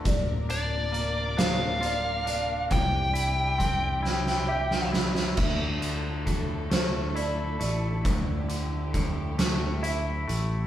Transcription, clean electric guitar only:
X:1
M:6/8
L:1/8
Q:3/8=45
K:Dm
V:1 name="Clean electric guitar"
B,, D B, D F D | C, E C E G E | D,, D, A,, A, E A, | D,, D, A,, A, E A, |]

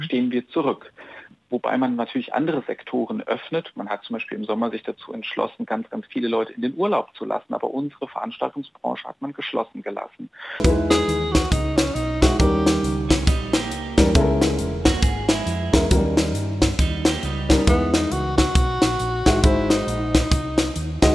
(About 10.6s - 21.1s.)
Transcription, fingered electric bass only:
X:1
M:4/4
L:1/8
Q:"Swing" 1/4=136
K:Elyd
V:1 name="Fingered electric bass" clef=bass
E,,2 D,,2 C,,2 B,,,2 | D,,2 C,,2 A,,,2 C,, E,, | C,,2 E,,,2 G,,,2 ^E,, =E,, | D,,2 =G,,2 D,,2 C,,2 |
E,,2 C,,2 B,,, A,,, A,,, =A,,, | G,,,2 A,,,2 ^B,,,2 D,, =D,, |]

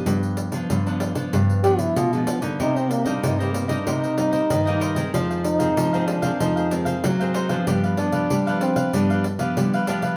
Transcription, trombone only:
X:1
M:4/4
L:1/16
Q:1/4=95
K:Gphr
V:1 name="Trombone"
G,2 z8 G =E F A, =B, D | E C B, D E G, B, D E8 | z2 E4 D2 E2 z6 | z2 D4 C2 D2 z6 |]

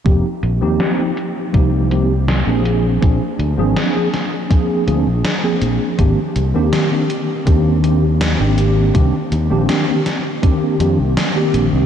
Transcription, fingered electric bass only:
X:1
M:4/4
L:1/16
Q:1/4=81
K:Fdor
V:1 name="Fingered electric bass" clef=bass
F,,, z B,,, E,, z4 C,,4- C,, B,,,3 | B,,, z D,, A,,, z6 D,, B,,, z2 B,,, z | A,,, z C,, E,, z4 E,,4- E,, A,,,3 | C,, z E,, B,,, z6 F,, C,, z2 B,,, C,, |]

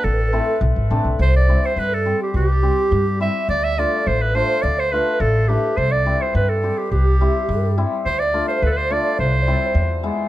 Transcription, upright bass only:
X:1
M:2/4
L:1/16
Q:1/4=105
K:Am
V:1 name="Upright bass" clef=bass
A,,,4 B,,, ^G,,, A,,, B,,, | [K:C] C,,4 G,,4 | C,,4 G,,4 | D,,4 A,,,4 |
D,,4 A,,,4 | C,,4 G,,4 | C,,4 G,,4 | D,,4 D,,4 |
C,,4 E,,4 |]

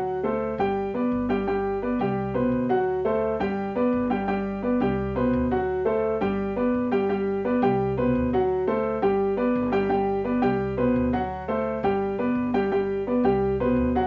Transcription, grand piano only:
X:1
M:4/4
L:1/8
Q:1/4=171
K:G
V:1 name="Grand piano"
[F,Ff] [A,Ac]2 [G,Gg]2 [B,Bd]2 [G,Gg] | [G,Gg]2 [B,Bd] [G,Gg]2 [B,,Bc]2 [F,Ff]- | [F,Ff] [A,Ac]2 [G,Gg]2 [B,Bd]2 [G,Gg] | [G,Gg]2 [B,Bd] [G,Gg]2 [B,,Bc]2 [F,Ff]- |
[F,Ff] [A,Ac]2 [G,Gg]2 [B,Bd]2 [G,Gg] | [G,Gg]2 [B,Bd] [G,Gg]2 [B,,Bc]2 [F,Ff]- | [F,Ff] [A,Ac]2 [G,Gg]2 [B,Bd]2 [G,Gg] | [G,Gg]2 [B,Bd] [G,Gg]2 [B,,Bc]2 [F,Ff]- |
[F,Ff] [A,Ac]2 [G,Gg]2 [B,Bd]2 [G,Gg] | [G,Gg]2 [B,Bd] [G,Gg]2 [B,,Bc]2 [F,Ff] |]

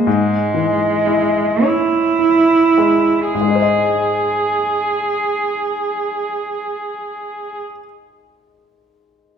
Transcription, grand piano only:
X:1
M:6/8
L:1/8
Q:3/8=39
K:Ab
V:1 name="Grand piano"
A,, _F, _F d F A, | [A,,A,Ece]6- | [A,,A,Ece]6 |]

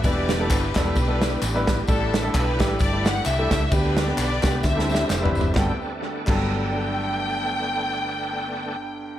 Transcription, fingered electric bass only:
X:1
M:4/4
L:1/8
Q:"Swing" 1/4=130
K:G
V:1 name="Fingered electric bass" clef=bass
E,,,2 G,,, E,,, B,,,2 A,,,2 | A,,,2 B,,, A,,, G,,,2 C,, ^C,, | D,,2 B,,, C,, D,,2 =F,,, ^F,,, | G,,, z2 G,,,4- G,,,- |
G,,,8 |]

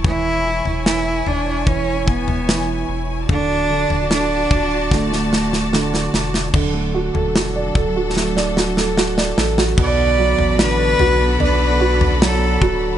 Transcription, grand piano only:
X:1
M:4/4
L:1/16
Q:1/4=74
K:Dlyd
V:1 name="Grand piano"
E,2 E,2 E,4 E,4 E,4 | D,2 D,2 D,4 D,4 D,4 | D, A, F A F d A F A, d F A F d A F | B,,2 F,2 D2 F2 D2 F2 F,2 F2 |]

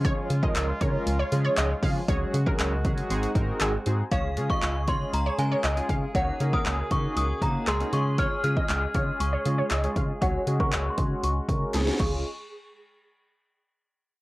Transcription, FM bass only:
X:1
M:4/4
L:1/8
Q:1/4=118
K:Db
V:1 name="FM bass" clef=bass
D, D, D,, D, D,, D, D,, D, | D,, D, D,, D, A,,, A,, A,,, A,, | D,, D, D,, D, D,, D, D,, D, | D,, D, D,, D, D,, D, D,, D,- |
D, D, D,, D, D,, D, D,, D, | D,, D, D,, D, D,, D, D,, D,, | z8 |]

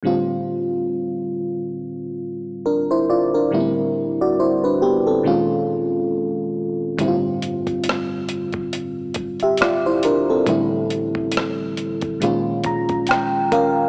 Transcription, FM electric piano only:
X:1
M:4/4
L:1/16
Q:"Swing 16ths" 1/4=69
K:Aphr
V:1 name="FM electric piano"
z12 [DB] [Ec] [Fd] [DB]- | [DB] z2 [^Fd] [Ec] [D=B] [=B,G] [CA]2 z6 z | z8 z3 [Ge] [Fd] [Ec] [DB] [CA]- | [CA] z8 z b2 g2 [_DBf]2 |]
V:2 name="FM electric piano" clef=bass
[A,,D,G,CF]12- [A,,D,G,CF]2 z2 | [A,,D,G,=B,CE]8 [_B,,_E,_A,_DF]8 | [A,,D,G,CEF]12- [A,,D,G,CEF]2 z2 | [A,,D,G,CE]8 [B,,_E,_A,_DF]8 |]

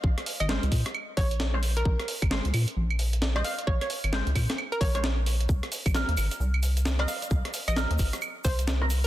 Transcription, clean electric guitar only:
X:1
M:4/4
L:1/16
Q:"Swing 16ths" 1/4=132
K:Bbm
V:1 name="Clean electric guitar"
z4 [A,Dc] z8 [A,Dc] z2 | z4 [A,Dc] z8 [A,Dc] z2 | z4 [A,Dc] z6 [A,Dc] z4 | z4 [G,CB] z8 [G,CB] z2 |
z4 [G,CB] z8 [G,CB] z2 |]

